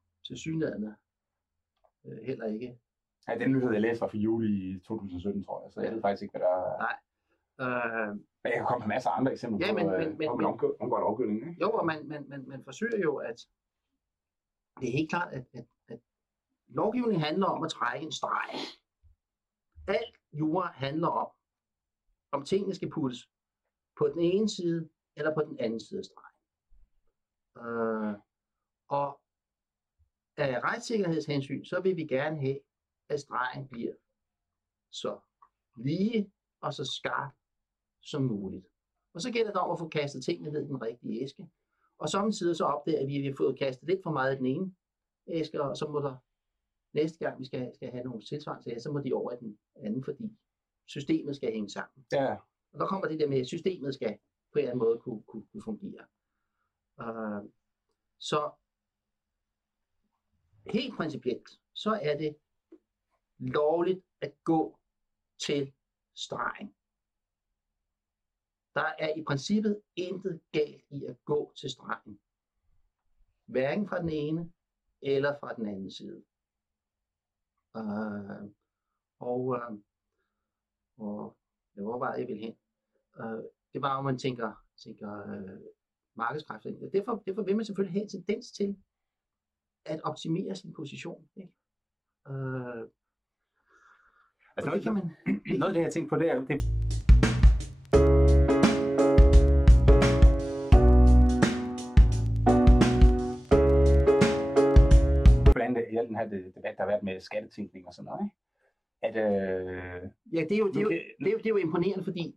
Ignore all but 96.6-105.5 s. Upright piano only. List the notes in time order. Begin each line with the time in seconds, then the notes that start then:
97.93 C#3 C#4 E4 G#4
98.48 C#3 C#4 E4 G#4
98.98 C#3 C#4 E4 G#4
99.88 C#3 C#4 E4 G#4
100.73 B2 B3 D4 F#4
102.46 B2 B3 D4 F#4
103.51 C#3 C#4 E4 G#4
104.06 C#3 C#4 E4 G#4
104.56 C#3 C#4 E4 G#4
105.46 C#3 C#4 E4 G#4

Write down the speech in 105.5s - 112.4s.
blandt andet i al den her debat, der har været med skattetænkning og sådan noget. Ikke? At, øh, Ja, det er jo, det er jo, det er jo, det er jo imponerende, fordi